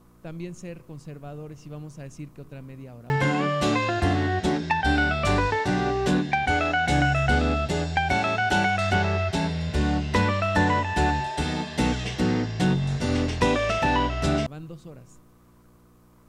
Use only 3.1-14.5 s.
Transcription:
Already playing: pedal steel guitar A4
3.20 upright bass D3, steel-string acoustic guitar D3 F#3 A3 C#4 F#4, pedal steel guitar C5, ride
3.35 pedal steel guitar D5
3.60 upright bass A2, steel-string acoustic guitar D3 F#3 A3 C#4 F#4, hi-hat pedal, ride
3.75 pedal steel guitar C5
3.89 pedal steel guitar F4
4.02 upright bass F#2, steel-string acoustic guitar D3 F#3 A3 C#4 F#4, pedal steel guitar F4, ride
4.15 pedal steel guitar F#4
4.43 upright bass E2, steel-string acoustic guitar D3 F#3 A3 C#4 F#4, hi-hat pedal, ride
4.71 pedal steel guitar A5
4.83 upright bass D2, steel-string acoustic guitar D3 F#3 B3 D4 G4, pedal steel guitar G5, ride
4.98 pedal steel guitar F#5
5.11 pedal steel guitar E5
5.23 upright bass G1, steel-string acoustic guitar D3 F#3 B3 D4 G4, pedal steel guitar D5, hi-hat pedal, ride
5.38 pedal steel guitar B4
5.52 pedal steel guitar A4, muted upright bass stroke
5.65 upright bass B1, steel-string acoustic guitar D3 F#3 B3 D4 G4, pedal steel guitar G4, ride
6.06 upright bass D2, steel-string acoustic guitar D3 F#3 B3 D4 G4, hi-hat pedal, ride
6.33 pedal steel guitar G5
6.47 upright bass E2, steel-string acoustic guitar E3 B3 D4 G#4, pedal steel guitar F#5, ride
6.61 pedal steel guitar E5
6.74 pedal steel guitar F#5
6.87 upright bass C#2, steel-string acoustic guitar E3 B3 D4 G#4, pedal steel guitar F#5, hi-hat pedal, ride
7.02 pedal steel guitar F#5
7.15 pedal steel guitar E5, ride
7.28 upright bass D2, steel-string acoustic guitar E3 B3 D4 G#4, pedal steel guitar F#5, ride
7.41 pedal steel guitar E5
7.69 upright bass E2, steel-string acoustic guitar E3 B3 D4 G#4, hi-hat pedal, ride
7.97 pedal steel guitar G5
8.09 upright bass A2, steel-string acoustic guitar E3 G3 C#4 E4 A4, pedal steel guitar F#5, ride
8.24 pedal steel guitar E5
8.38 pedal steel guitar F#5
8.50 upright bass G2, steel-string acoustic guitar E3 G3 C#4 E4 A4, pedal steel guitar F#5, hi-hat pedal, ride
8.64 pedal steel guitar F#5
8.78 pedal steel guitar E5, ride
8.91 upright bass F#2, steel-string acoustic guitar E3 G3 C#4 E4 A4, pedal steel guitar F#5
9.04 pedal steel guitar E5
9.33 upright bass E2, steel-string acoustic guitar E3 G3 C#4 E4 A4, hi-hat pedal, ride
9.60 ride
9.73 upright bass D2, steel-string acoustic guitar D3 F#3 A3 D4 F#4 B4, ride
10.14 upright bass G2, steel-string acoustic guitar D3 F#3 A3 D4 F#4 B4, pedal steel guitar B4, hi-hat pedal, ride
10.28 pedal steel guitar D5
10.42 pedal steel guitar E5, ride
10.55 upright bass F#2, steel-string acoustic guitar D3 F#3 A3 D4 F#4 B4, pedal steel guitar A5, ride
10.70 pedal steel guitar B5
10.85 pedal steel guitar A5
10.96 upright bass D2, steel-string acoustic guitar D3 F#3 A3 D4 F#4 B4, hi-hat pedal, ride
11.24 ride
11.37 upright bass D#2, steel-string acoustic guitar D#3 F#3 B3 D#4 A4, ride
11.77 upright bass B1, steel-string acoustic guitar D#3 F#3 B3 D#4 A4, hi-hat pedal, ride
12.05 snare
12.18 upright bass A1, steel-string acoustic guitar D#3 F#3 B3 D#4 A4, ride
12.59 upright bass F#1, steel-string acoustic guitar D#3 F#3 B3 D#4 A4, hi-hat pedal, ride
12.87 ride
13.00 upright bass E1, steel-string acoustic guitar E3 B3 D4 G4, ride
13.14 snare
13.28 snare
13.41 upright bass A1, steel-string acoustic guitar E3 B3 D4 G4, pedal steel guitar B4, hi-hat pedal, ride
13.56 pedal steel guitar D5
13.69 pedal steel guitar E5, snare, ride
13.82 upright bass B1, steel-string acoustic guitar E3 B3 D4 G4, pedal steel guitar A5, ride
13.96 pedal steel guitar B5
14.10 pedal steel guitar E5
14.22 upright bass D2, steel-string acoustic guitar E3 B3 D4 G4, hi-hat pedal, ride
14.37 snare

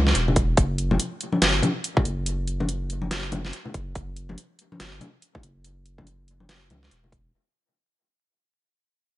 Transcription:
Already playing: sub bass C#2
0.07 snare
0.15 sub bass E1, closed hi-hat
0.28 low conga
0.36 kick, closed hi-hat
0.57 sub bass F#1, kick, closed hi-hat
0.78 closed hi-hat
0.91 high conga, low conga
1.00 closed hi-hat
1.21 closed hi-hat
1.32 high conga
1.42 sub bass G1, snare, closed hi-hat
1.62 closed hi-hat, high conga, low conga
1.84 closed hi-hat
1.97 kick, low conga
2.05 sub bass F#1, closed hi-hat
2.26 closed hi-hat
2.48 closed hi-hat
2.60 high conga, low conga
2.69 closed hi-hat
2.90 closed hi-hat
3.02 high conga
3.11 snare, closed hi-hat
3.32 closed hi-hat, high conga, low conga
3.45 snare
3.53 closed hi-hat
3.66 low conga
3.74 sub bass F#1, kick, closed hi-hat
3.95 sub bass F#1, kick, closed hi-hat
4.17 closed hi-hat
4.29 high conga, low conga
4.38 closed hi-hat
4.59 closed hi-hat
4.72 high conga
4.80 sub bass G1, snare, closed hi-hat
5.00 closed hi-hat, high conga, low conga
5.22 closed hi-hat
5.35 kick, low conga
5.43 sub bass F#1, closed hi-hat
5.64 closed hi-hat
5.86 closed hi-hat
5.98 kick, high conga, low conga
6.07 closed hi-hat
6.28 closed hi-hat
6.40 high conga
6.49 snare, closed hi-hat
6.70 sub bass C#2, closed hi-hat, high conga, low conga
6.83 snare
6.91 sub bass E1, closed hi-hat
7.04 low conga
7.12 kick, closed hi-hat

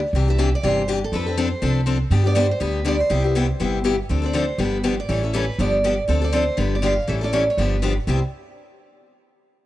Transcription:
0.13 upright bass C2, steel-string acoustic guitar C3 E3 D4 G4
0.28 steel-string acoustic guitar E3 D4 G4 E5
0.38 steel-string acoustic guitar C3 E3 D4 G4
0.55 steel-string acoustic guitar D5
0.63 upright bass G1, steel-string acoustic guitar C3 E3 D4 G4 C5
0.88 steel-string acoustic guitar C3 E3 D4 G4
1.04 steel-string acoustic guitar A4
1.12 upright bass F2, steel-string acoustic guitar F3 C4 D4 A4 B4
1.26 steel-string acoustic guitar C4 D4 A4
1.37 steel-string acoustic guitar F3 C4 D4 A4 C5
1.62 upright bass C2, steel-string acoustic guitar F3 C4 D4 A4
1.73 steel-string acoustic guitar B4
1.86 steel-string acoustic guitar F3 C4 D4 A4
2.11 upright bass G2, steel-string acoustic guitar D3 G3 B3 D4 G4
2.24 steel-string acoustic guitar B3 D4 G4 D5
2.35 steel-string acoustic guitar D3 G3 B3 D4 G4 C5
2.51 steel-string acoustic guitar C5
2.60 upright bass D2, steel-string acoustic guitar D3 G3 B3 D4 G4 B4
2.85 steel-string acoustic guitar D3 G3 B3 D4 G4 D5
3.00 steel-string acoustic guitar C5
3.09 upright bass C2, steel-string acoustic guitar C3 G3 B3 E4 G4
3.24 steel-string acoustic guitar B3 E4 G4
3.35 steel-string acoustic guitar C3 G3 B3 E4 G4
3.60 upright bass G1, steel-string acoustic guitar C3 G3 B3 E4 G4
3.84 steel-string acoustic guitar C3 G3 B3 E4 G4
4.09 upright bass D2, steel-string acoustic guitar D3 F3 C4 D4 A4
4.22 steel-string acoustic guitar C4 D4 A4
4.26 steel-string acoustic guitar D5
4.33 steel-string acoustic guitar D3 F3 C4 D4 A4
4.38 steel-string acoustic guitar C5
4.58 upright bass G1, steel-string acoustic guitar D3 F3 B3 D4 G4 B4
4.84 steel-string acoustic guitar D3 F3 B3 D4 G4
5.00 steel-string acoustic guitar D5
5.09 upright bass A1, steel-string acoustic guitar E3 G3 C#4 E4 A4 C#5
5.23 steel-string acoustic guitar C#4 E4 A4
5.33 steel-string acoustic guitar E3 G3 C#4 E4 A4 B4
5.58 upright bass G1, steel-string acoustic guitar D3 F3 B3 D4 G4 D5
5.84 steel-string acoustic guitar D3 F3 B3 D4 G4 D5
6.08 upright bass D2, steel-string acoustic guitar D3 F3 C4 D4 A4
6.22 steel-string acoustic guitar C4 D4 A4 D5
6.32 steel-string acoustic guitar D3 F3 C4 D4 A4 C5
6.57 upright bass G1, steel-string acoustic guitar D3 F3 B3 D4 G4 B4
6.75 steel-string acoustic guitar D5
6.82 steel-string acoustic guitar D3 F3 B3 D4 G4 F5
7.07 upright bass A1, steel-string acoustic guitar E3 G3 C#4 E4 A4 E5
7.21 steel-string acoustic guitar C#4 E4 A4 D5
7.33 steel-string acoustic guitar E3 G3 C#4 E4 A4
7.50 steel-string acoustic guitar C#5
7.57 upright bass G1, steel-string acoustic guitar D3 F3 B3 D4 G4 B4
7.82 steel-string acoustic guitar D3 F3 B3 D4 G4
8.07 upright bass C2, steel-string acoustic guitar C3 G3 B3 E4 G4 C5

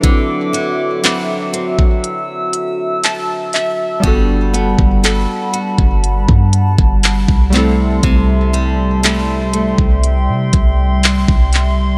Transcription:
Already playing: synth keys F#3 C4 D4 E4 A4 B4, nylon-string guitar D4, analog synth pad F#4 E5 D6
0.03 nylon-string guitar D3, kick, closed hi-hat
0.53 nylon-string guitar F#3, closed hi-hat
1.03 nylon-string guitar F#3 C4 E4, clap, closed hi-hat
1.53 nylon-string guitar C4, analog synth pad E6, closed hi-hat
1.79 kick
2.04 closed hi-hat
2.53 closed hi-hat
3.04 synth keys A5, clap, closed hi-hat
3.53 synth keys E5, clap, closed hi-hat
4.00 808-style bass G1, synth keys G3 B3 D4, analog synth pad G3 F#5 A5 B5, nylon-string guitar G3, kick, closed hi-hat
4.06 synth keys F#4 A4
4.54 nylon-string guitar B3, closed hi-hat
4.79 808-style bass G1, kick
5.03 nylon-string guitar B3 F#4 A4, clap, closed hi-hat
5.53 nylon-string guitar F#4, closed hi-hat
5.78 808-style bass G1, kick
6.04 closed hi-hat
6.29 808-style bass G2, kick
6.53 closed hi-hat
6.78 808-style bass G1, kick
7.03 clap, closed hi-hat
7.28 808-style bass C2, kick
7.50 nylon-string guitar C3, synth keys G3 A3 C4, analog synth pad E5 C6, closed hi-hat
7.55 synth keys E4 A4, clap
8.03 808-style bass C2, nylon-string guitar C3, kick, closed hi-hat
8.53 nylon-string guitar G3, closed hi-hat
9.03 nylon-string guitar G3 A3 E4, clap, closed hi-hat
9.53 nylon-string guitar A3, analog synth pad G5, closed hi-hat
9.78 808-style bass C2, kick
10.04 closed hi-hat
10.29 808-style bass C3
10.53 808-style bass C2, kick, closed hi-hat
11.03 clap, closed hi-hat
11.28 808-style bass C2, kick
11.53 clap, closed hi-hat

